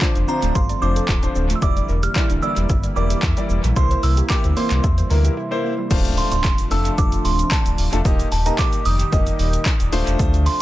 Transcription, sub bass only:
0.16 0.24 F1 medium
0.42 0.51 D1 medium
0.55 0.74 G1 medium
0.82 1.00 F1 medium
1.09 1.27 D1 loud
1.35 1.54 D1 loud
1.62 1.81 E1 loud
1.89 2.07 E1 medium
2.30 2.39 D1 medium
2.57 2.65 E1 medium
2.70 2.88 G1 medium
2.96 3.15 E1 medium
3.23 3.33 E2 loud
3.50 3.60 E1 medium
3.64 3.73 A#1 medium
3.76 3.95 C2 loud
4.03 4.22 C2 loud
4.44 4.53 D2 medium
4.71 4.80 C2 medium
4.84 5.02 E2 medium
5.10 5.29 D2 loud
5.91 6.19 D1 loud
6.32 6.40 D1 loud
6.71 6.90 F1 loud
6.98 7.17 F1 loud
7.25 7.43 D1 medium
7.66 7.74 D1 medium
7.78 7.88 D1 medium
7.93 8.01 E1 medium
8.05 8.24 D#1 loud
8.32 8.50 D#1 loud
8.85 9.04 F1 medium
9.13 9.31 F1 loud
9.39 9.58 D#1 medium
9.80 9.89 D#1 medium
9.93 10.02 D1 loud
10.07 10.15 E1 medium
10.19 10.48 D2 loud

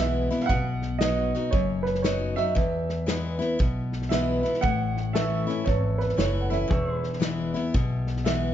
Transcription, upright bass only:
0.00 0.27 B1 medium
0.50 1.31 B1 medium
1.53 2.34 F#1 medium
2.57 3.38 E2 medium
3.60 4.42 B1 medium
4.64 5.46 A1 medium
5.68 6.12 G#1 medium
6.18 6.62 F#1 medium
6.71 7.53 E1 medium
7.75 8.54 B1 medium

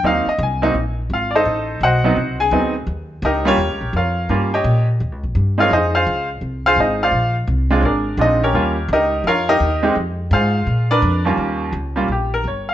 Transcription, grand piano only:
0.04 0.25 F#3 medium
0.04 0.25 A#3 medium
0.04 0.25 C4 medium
0.04 0.25 D#4 medium
0.04 0.28 F5 medium
0.29 0.40 D#5 medium
0.43 0.96 G#5 medium
0.62 0.73 F#3 medium
0.62 0.74 A#3 medium
0.62 0.74 C4 medium
0.62 0.74 D#4 medium
1.14 1.35 F4 medium
1.14 1.34 F5 medium
1.31 1.32 D5 medium
1.35 1.79 D#4 medium
1.35 1.79 A4 medium
1.35 1.79 C5 medium
1.35 1.79 D#5 medium
1.83 2.37 F#4 medium
1.83 2.37 C5 medium
1.83 2.37 D#5 medium
1.83 2.37 F#5 medium
2.04 2.15 F#3 medium
2.04 2.15 B3 medium
2.04 2.16 C4 medium
2.04 2.16 D#4 medium
2.40 2.73 G#4 medium
2.40 2.73 G#5 loud
2.52 2.73 F#3 medium
2.52 2.73 B3 medium
2.52 2.73 C4 medium
2.52 2.73 D#4 medium
3.25 3.46 D#4 medium
3.25 3.46 G4 medium
3.25 3.47 A#4 medium
3.25 3.46 D#5 medium
3.45 3.57 G3 medium
3.45 3.57 A#3 medium
3.45 3.57 C#4 medium
3.45 3.57 F4 medium
3.45 3.92 G4 medium
3.45 3.92 A#4 medium
3.45 3.91 C#5 loud
3.96 4.29 F4 medium
3.96 4.49 A#4 medium
3.96 4.50 C#5 medium
3.96 4.50 F5 medium
4.29 4.50 G3 medium
4.29 4.50 A#3 medium
4.29 4.50 C#4 medium
4.29 4.51 F4 medium
4.54 4.86 G4 medium
4.54 4.86 C#5 medium
4.54 4.86 D#5 medium
4.54 4.86 G5 medium
5.58 5.69 G#3 medium
5.58 5.69 C4 medium
5.58 5.70 D#4 medium
5.58 5.70 F4 medium
5.58 5.72 A#4 medium
5.58 5.71 C#5 medium
5.58 5.71 F5 medium
5.73 5.95 D#4 medium
5.73 5.94 G#4 medium
5.73 5.94 C5 medium
5.73 5.94 D#5 medium
5.95 6.27 F4 medium
5.95 6.28 G#4 medium
5.95 6.27 C5 medium
5.95 6.27 F5 medium
6.66 6.78 F4 medium
6.66 6.78 G#4 medium
6.66 6.78 C5 medium
6.66 6.77 F5 loud
6.80 7.01 D#4 medium
6.80 7.01 G#4 medium
6.80 7.01 C5 medium
6.80 7.01 D#5 medium
7.03 7.35 F4 medium
7.03 7.35 C5 medium
7.03 7.35 D5 medium
7.03 7.34 F5 medium
7.70 7.82 G#3 medium
7.70 7.82 C4 medium
7.70 7.82 D4 medium
7.70 7.82 F4 medium
7.80 7.83 C#5 medium
7.85 8.17 D4 medium
7.85 8.18 G#4 medium
7.85 8.17 A#4 medium
7.85 8.17 D5 medium
8.19 8.39 G#3 medium
8.19 8.40 C4 medium
8.19 8.40 D4 medium
8.19 8.43 D#4 medium
8.19 8.40 F4 medium
8.19 8.42 D#5 medium
8.44 8.53 C#4 medium
8.44 8.87 G4 medium
8.44 8.87 A#4 medium
8.44 8.87 C#5 medium
8.54 8.75 G3 medium
8.54 8.75 A#3 medium
8.54 8.75 C#4 medium
8.54 8.75 F4 medium
8.93 9.24 D#4 medium
8.93 9.24 G4 medium
8.93 9.25 A#4 medium
8.93 9.24 D#5 medium
9.27 9.49 F4 medium
9.27 9.48 A#4 medium
9.27 9.49 C#5 medium
9.27 9.48 F5 medium
9.49 9.82 D#4 medium
9.49 9.82 G4 medium
9.49 9.93 A#4 medium
9.49 9.93 D#5 loud
9.83 9.94 G#3 medium
9.83 9.94 C4 medium
9.83 9.95 D#4 medium
9.83 9.95 G4 medium
10.33 10.87 F4 medium
10.33 10.87 G#4 medium
10.33 10.65 C5 medium
10.33 10.87 F5 medium
10.91 11.23 D4 medium
10.91 11.24 A#4 medium
10.91 11.24 B4 medium
10.91 11.23 D5 loud
11.25 11.71 D#2 medium
11.25 11.71 G3 medium
11.25 11.71 A#3 medium
11.25 11.71 C#4 medium
11.25 11.71 F4 medium
11.96 12.07 G3 medium
11.96 12.07 A#3 medium
11.96 12.07 C#4 medium
11.96 12.08 F4 medium
12.12 12.33 G4 medium
12.34 12.45 A#4 medium
12.48 12.68 C#5 medium
12.69 12.74 F5 medium

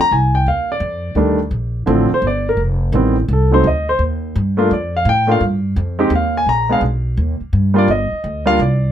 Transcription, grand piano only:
0.01 0.12 A#5 loud
0.12 0.34 G#5 medium
0.35 0.46 G5 medium
0.48 0.70 F5 medium
0.72 1.15 D5 medium
1.16 1.37 D#3 medium
1.16 1.38 G3 medium
1.16 1.38 A3 medium
1.16 1.38 D4 medium
1.86 2.08 D3 medium
1.86 2.08 F3 medium
1.86 2.08 A3 medium
1.86 2.08 C4 medium
1.92 2.12 A4 medium
2.14 2.24 C5 medium
2.27 2.47 D5 medium
2.49 2.59 A#4 medium
2.93 3.14 D#3 medium
2.93 3.15 G3 soft
2.93 3.15 B3 medium
2.93 3.15 C4 medium
3.33 3.53 A4 medium
3.51 3.63 F#3 medium
3.51 3.63 A3 medium
3.51 3.63 C4 medium
3.51 3.64 D#4 medium
3.51 3.65 C5 medium
3.67 3.88 D#5 medium
3.89 4.00 C5 medium
4.57 4.69 A3 medium
4.57 4.69 A#3 medium
4.57 4.69 D4 medium
4.57 4.69 F4 medium
4.73 4.94 D5 medium
4.97 5.07 F5 medium
5.09 5.30 G5 loud
5.27 5.39 A3 medium
5.27 5.39 A#3 medium
5.27 5.39 D4 medium
5.27 5.40 F4 medium
5.31 5.42 F5 medium
5.99 6.10 G#3 medium
5.99 6.10 C4 medium
5.99 6.10 D#4 medium
5.99 6.11 G4 medium
6.15 6.36 F5 medium
6.37 6.48 G#5 medium
6.49 6.70 A#5 medium
6.69 6.81 G#3 medium
6.69 6.81 B3 medium
6.69 6.81 D4 medium
6.69 6.82 G#4 medium
6.69 6.79 F5 medium
7.74 7.86 G3 medium
7.74 7.86 A#3 medium
7.74 7.87 D4 medium
7.74 7.87 F4 medium
7.78 7.89 D5 medium
7.91 8.44 D#5 medium
8.46 8.57 G3 medium
8.46 8.57 A#3 medium
8.46 8.58 D4 medium
8.46 8.58 F4 medium
8.46 8.59 F5 loud
8.62 8.92 D5 medium

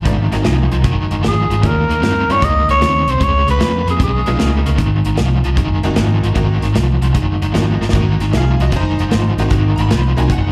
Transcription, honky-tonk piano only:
0.05 0.29 F3 medium
0.05 0.30 A3 soft
0.05 0.30 B3 medium
0.05 0.30 D4 medium
0.32 1.16 F#3 medium
0.32 1.16 A#3 soft
0.32 1.17 C4 soft
0.32 1.17 D#4 medium
1.63 1.87 G3 medium
1.63 1.87 A#3 soft
1.63 1.87 C#4 soft
1.63 1.88 F4 medium
2.29 2.41 G3 medium
2.29 2.41 A#3 medium
2.29 2.41 C#4 medium
2.29 2.41 F4 medium
4.27 4.76 G#3 medium
4.27 4.76 B3 medium
4.27 4.77 D#4 medium
4.27 4.77 F4 medium
5.83 6.33 A#3 medium
5.83 6.34 C4 medium
5.83 6.34 D#4 medium
5.83 6.34 F#4 medium
6.36 6.60 A#3 medium
6.36 6.60 C4 medium
6.36 6.60 D#4 medium
6.36 6.60 F#4 medium
7.54 7.78 A#3 medium
7.54 7.78 C4 soft
7.54 7.78 D#4 medium
7.54 7.79 F#4 medium
7.94 8.18 A#3 medium
7.94 8.18 C4 medium
7.94 8.18 D#4 soft
7.94 8.18 F#4 medium
8.33 8.60 G#4 medium
8.33 8.35 E5 medium
8.37 8.61 F5 medium
8.61 8.73 F#4 medium
8.61 8.73 D#5 medium
8.76 9.38 D#4 medium
8.76 9.51 C5 medium
9.39 9.88 A#3 medium
9.39 9.89 C4 medium
9.39 9.89 D#4 medium
9.39 9.89 F#4 medium
9.76 9.78 A#5 medium
9.80 10.18 B5 loud
10.17 10.29 A#3 medium
10.17 10.29 C4 medium
10.17 10.29 D#4 medium
10.17 10.29 F#4 medium
10.17 10.31 G#5 medium
10.32 10.51 F#5 medium

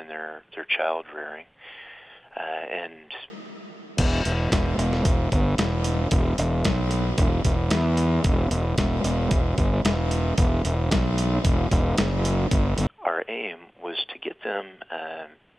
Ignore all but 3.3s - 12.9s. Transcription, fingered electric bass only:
3.99 4.22 E1 medium
4.26 4.49 E1 medium
4.52 4.75 E1 medium
4.78 5.01 E1 medium
5.05 5.29 E1 medium
5.32 5.55 G1 medium
5.58 6.05 E1 medium
6.12 6.35 E1 loud
6.38 6.62 E1 medium
6.65 7.12 B1 medium
7.18 7.42 E1 medium
7.45 7.68 E1 medium
7.71 8.18 E2 medium
8.25 8.48 E1 medium
8.51 8.74 E1 medium
8.78 9.01 E1 medium
9.04 9.27 E1 medium
9.32 9.55 E1 medium
9.58 9.81 G1 medium
9.85 10.31 E1 medium
10.38 10.61 E1 medium
10.65 10.88 E1 medium
10.92 11.38 B1 medium
11.45 11.68 E1 medium
11.71 11.95 E1 medium
11.98 12.45 F#1 medium
12.51 12.74 G1 medium
12.78 12.87 G1 medium

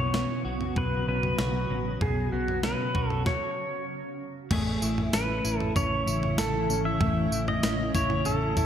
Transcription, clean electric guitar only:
0.00 2.00 B2 medium
0.00 2.31 B3 medium
0.14 1.07 C#4 medium
0.45 1.38 F#4 medium
0.76 3.26 F#3 medium
1.08 1.70 C#4 medium
1.39 2.94 F#4 medium
1.70 2.64 C#4 medium
2.01 3.32 B2 medium
2.32 3.32 B3 medium
2.64 3.83 C#4 medium
2.95 3.32 F#4 medium
4.51 7.00 A3 medium
4.51 6.39 G#4 medium
4.82 5.43 E4 medium
5.13 5.75 C#4 medium
5.44 6.06 E4 medium
5.76 6.69 C#4 soft
6.07 7.31 E4 medium
6.69 7.63 C#4 medium
7.01 8.65 A3 medium
7.32 7.93 E4 medium
7.63 8.25 C#4 medium
7.95 8.56 E4 medium
8.26 8.65 C#4 medium
8.57 8.65 E4 medium

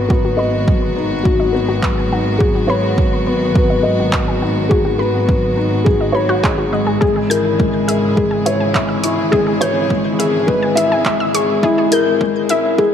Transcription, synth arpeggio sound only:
0.10 0.18 F#4 medium
0.25 0.32 F#4 medium
0.39 0.47 B5 medium
0.96 1.01 B4 medium
1.40 1.44 D#5 medium
1.54 1.59 B4 medium
1.69 1.73 F#4 medium
1.84 1.91 B4 medium
1.98 2.02 G#5 medium
2.12 2.24 F#5 medium
2.41 2.48 F#4 loud
2.55 2.63 F#4 medium
2.70 2.77 B5 medium
3.27 3.32 B4 medium
3.70 3.75 D#5 medium
3.85 3.90 B4 medium
4.00 4.04 F#4 medium
4.14 4.22 B4 medium
4.28 4.33 G#5 medium
4.42 4.54 F#5 medium
4.71 4.79 F#4 loud
4.85 4.93 F#4 medium
4.99 5.08 B5 loud
5.57 5.62 B4 medium
6.01 6.06 D#5 medium
6.15 6.23 B5 medium
6.29 6.34 F#4 loud
6.44 6.52 D#5 medium
6.58 6.70 F#4 medium
6.73 6.78 D#5 medium
6.87 6.99 G#4 medium
7.01 7.09 G#4 loud
7.16 7.24 G#4 medium
7.30 7.38 G6 medium
7.88 7.93 E5 medium
8.31 8.36 G#5 medium
8.46 8.51 E5 medium
8.60 8.72 G#5 medium
8.75 8.83 E5 medium
8.89 8.94 E6 medium
9.03 9.16 C#6 medium
9.32 9.40 G#4 loud
9.47 9.55 G#4 medium
9.61 9.69 G6 loud
10.19 10.24 E5 medium
10.63 10.67 G#5 medium
10.78 10.82 E5 medium
10.92 11.04 G#5 medium
11.06 11.14 E5 medium
11.20 11.25 E6 medium
11.35 11.47 C#6 medium
11.63 11.71 G#4 loud
11.78 11.86 G#4 medium
11.92 12.00 G6 medium
12.50 12.55 E5 medium

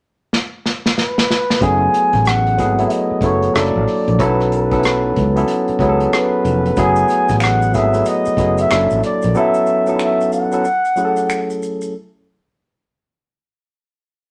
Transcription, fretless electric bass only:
1.62 1.87 F#1 medium
2.14 2.59 A1 medium
2.59 2.84 G#1 medium
3.11 muted fretless electric bass stroke soft
3.21 3.48 F#1 medium
3.55 3.71 F#1 medium
3.75 3.85 A1 medium
4.08 4.20 A#1 medium
4.20 5.12 B1 medium
5.17 5.43 C#2 medium
5.69 muted fretless electric bass stroke soft
5.80 6.06 C#2 medium
6.45 6.71 F1 medium
6.77 7.03 F#1 medium
7.30 7.75 A1 medium
7.75 8.01 G#1 medium
8.27 muted fretless electric bass stroke soft
8.38 8.64 F#1 medium
8.71 8.87 F#1 medium
8.91 9.01 A1 medium
9.24 9.33 A#1 medium

